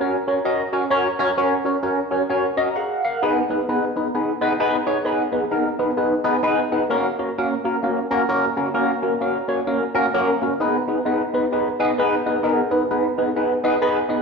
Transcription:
0.01 C#4 F#4 A#4 C#5
0.27 C#4 F#4 A#4 C#5
0.45 C#4 F#4 A#4 D#5
0.72 C#4 F#4 A#4 C#5
0.90 C#4 F#4 A#4 C#5
1.19 C#4 F#4 A#4 C#5
1.37 C#4 F#4 A#4 C#5
1.65 C#4 F#4 A#4 C#5
1.83 C#4 F#4 A#4 C#5
2.11 C#4 F#4 A#4 C#5
2.29 C#4 F#4 A#4 C#5
2.57 C#4 F#4 A#4 D#5 A#5
2.76 G#4 F5 F#5
3.04 A#4 F5 F#5
3.22 B3 D#4 G#4 B4
3.50 B3 D#4 G#4 B4
3.69 B3 D#4 G#4 B4
3.96 B3 D#4 G#4 B4
4.15 B3 D#4 G#4 B4
4.41 B3 D#4 G#4 B4
4.60 B3 D#4 G#4 B4
4.86 B3 D#4 G#4 C#5
5.05 B3 D#4 G#4 B4
5.32 B3 D#4 G#4 B4
5.51 B3 D#4 G#4 A#4
5.79 B3 D#4 G#4 B4
5.97 B3 D#4 G#4 B4
6.24 B3 D#4 G#4 B4
6.43 B3 D#4 G#4 B4
6.72 B3 D#4 G#4 B4
6.90 A#3 C#4 F#4 A#4
7.19 A#3 C#4 F#4 A#4
7.38 A#3 C#4 F#4 A#4
7.65 A#3 C#4 F#4 A#4
7.83 A#3 C#4 F#4 A#4
8.11 A#3 C#4 F#4 A#4
8.29 A#3 C#4 F#4 A#4
8.57 A#3 C#4 F#4 A#4
8.74 A#3 C#4 F#4 A#4
9.02 A#3 C#4 F#4 A#4
9.21 A#3 C#4 F#4 A#4
9.48 A#3 C#4 F#4 C#5
9.67 A#3 C#4 F#4 A#4
9.95 A#3 C#4 F#4 A#4
10.14 A#3 C#4 F#4 A#4
10.42 A#3 C#4 F#4 A#4
10.60 B3 D#4 G#4 B4
10.88 B3 D#4 G#4 B4
11.05 B3 D#4 G#4 B4
11.34 B3 D#4 G#4 B4
11.52 B3 D#4 G#4 B4
11.79 B3 D#4 G#4 B4
11.98 B3 D#4 G#4 B4
12.26 B3 D#4 G#4 B4
12.43 B3 D#4 G#4 A#4
12.71 B3 D#4 G#4 B4
12.91 B3 D#4 G#4 B4
13.18 B3 D#4 G#4 B4
13.36 B3 D#4 G#4 B4
13.64 B3 D#4 G#4 B4
13.81 B3 D#4 G#4 B4
14.09 B3 D#4 G#4 B4

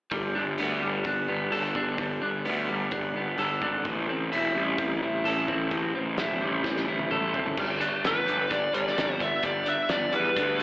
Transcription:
0.11 G1 G3, kick, open hi-hat
0.35 G1 D4
0.58 D2 B3, open hi-hat
0.82 G1 G3
1.04 G1 D4, kick, open hi-hat
1.28 G1 B3
1.52 G1 A4, open hi-hat
1.75 G1 D4, kick
1.98 G1 G3, kick, open hi-hat
2.22 G1 D4
2.45 D2 B3, open hi-hat
2.69 G1 G3
2.91 G1 D4, kick, open hi-hat
3.15 G1 B3
3.38 G1 A4, open hi-hat
3.62 G#1 D4, kick
3.85 A1 A2, kick, open hi-hat
4.09 A1 C4
4.32 E1 E4, open hi-hat
4.55 A1 G3
4.78 A1 C4, kick, open hi-hat
5.02 A1 E4
5.25 A1 A4, open hi-hat
5.48 A1 C4, kick
5.71 A1 A2, kick, open hi-hat
5.94 A1 C4
6.18 E1 E4, snare, open hi-hat
6.41 A1 G3
6.64 A1 C4, kick, snare
6.76 snare
6.87 A1 E4
6.99 high tom
7.10 A1 A4, mid tom
7.34 F#1 C4, floor tom
7.46 floor tom
7.57 G1 G3, kick, crash
7.80 D4, closed hi-hat
8.04 G1 B3 B4, snare, closed hi-hat
8.26 G1 G3, closed hi-hat
8.50 G1 D4 D5, kick, closed hi-hat
8.74 G1 G3 D5, closed hi-hat
8.87 snare
8.96 G1 D4, snare, closed hi-hat
9.20 B3 E5, kick, closed hi-hat
9.43 G1 G3 D5, kick, closed hi-hat
9.66 D4 E5, closed hi-hat
9.89 G1 B3 D5, snare, closed hi-hat
10.12 E2 G3 B4, closed hi-hat
10.36 D2 D4, kick, closed hi-hat
10.59 G3

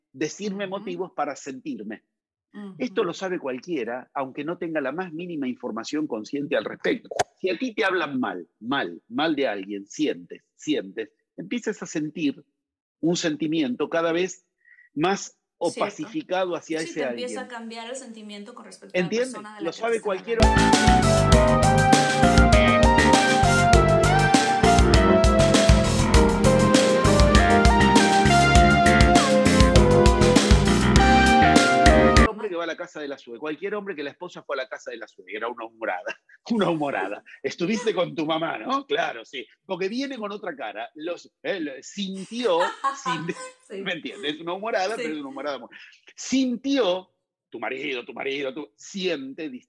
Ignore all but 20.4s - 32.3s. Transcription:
Already playing: A3 C#4 G4 B4
20.43 A5, kick, closed hi-hat
20.56 A1, snare, closed hi-hat
20.73 F#5, snare, closed hi-hat
20.86 B1, kick, snare, closed hi-hat
21.02 F#1 E5, open hi-hat
21.17 G1, closed hi-hat
21.32 G#1 D3 G#3 A#3 C4 G4 B4 D#5, kick, closed hi-hat
21.47 closed hi-hat
21.62 G#1 G5, closed hi-hat
21.78 closed hi-hat
21.93 snare, closed hi-hat
22.08 snare
22.22 A#1 A#3 D4 G4 C5 F5, open hi-hat
22.38 kick, closed hi-hat
22.52 G#2 D#5, kick, closed hi-hat
22.67 A#3 D4 G4 C5, closed hi-hat
22.83 A#5, kick, closed hi-hat
22.98 D2, snare, closed hi-hat
23.13 G5, snare, closed hi-hat
23.28 snare, closed hi-hat
23.42 F#1 F5, open hi-hat
23.59 closed hi-hat
23.73 G1 G3 A#3 F4 G4 A4 A#4 E5 A5, kick, closed hi-hat
23.88 closed hi-hat
24.03 G1 G5, closed hi-hat
24.19 closed hi-hat
24.34 snare, closed hi-hat
24.63 A#1 F4 G4 A4 A#4 F5, open hi-hat
24.79 kick, closed hi-hat
24.94 F#2 F#3 G#3 E4 F#4 A#4 E5, kick, closed hi-hat
25.08 G#3 E4 F#4 C5
25.24 kick, closed hi-hat
25.39 F#1, snare, closed hi-hat
25.54 snare, closed hi-hat
25.68 G#1, kick, snare, closed hi-hat
25.84 D#1, open hi-hat
25.98 E1, closed hi-hat
26.13 F1 F3 G#3 D#4 G4 A#4, kick, closed hi-hat
26.29 closed hi-hat
26.44 F1 C5, closed hi-hat
26.59 closed hi-hat
26.74 snare, closed hi-hat
26.89 closed hi-hat
27.03 G1 G#3 D#4 G4 A#4, open hi-hat
27.08 D5
27.20 kick, closed hi-hat
27.35 F2, kick, closed hi-hat
27.39 F5
27.48 G#3 D#4 G4 A#4, closed hi-hat
27.65 kick, closed hi-hat
27.70 A#5
27.80 C2, closed hi-hat
27.96 G5, snare, closed hi-hat
28.10 snare, closed hi-hat
28.25 C#2, open hi-hat
28.30 F5
28.41 closed hi-hat
28.54 D2 D3 G#3 C4 D4 F4 C5, kick, closed hi-hat
28.70 closed hi-hat
28.86 D2, closed hi-hat
29.01 kick, closed hi-hat
29.15 C5, snare, closed hi-hat
29.30 closed hi-hat
29.44 F2 G#3 D4 F4 C5, open hi-hat
29.60 kick, closed hi-hat
29.74 G1 G#3 F4 G4 B4, kick, closed hi-hat
29.79 B4
29.90 G#3 F4 G4 B4, closed hi-hat
30.06 kick, closed hi-hat
30.21 F1, snare, closed hi-hat
30.36 snare, closed hi-hat
30.51 G1, kick, snare
30.65 A#1, open hi-hat
30.81 B1, closed hi-hat
30.96 C2 C3 A#3 C4 D4 D#4 G4 B4 G5, kick, crash
31.03 C5
31.26 closed hi-hat
31.42 D#2 F5
31.56 snare, closed hi-hat
31.86 D2 A#3 C4 D#4 G4 C5 D#5, kick, closed hi-hat
32.16 D2 D5, kick, closed hi-hat

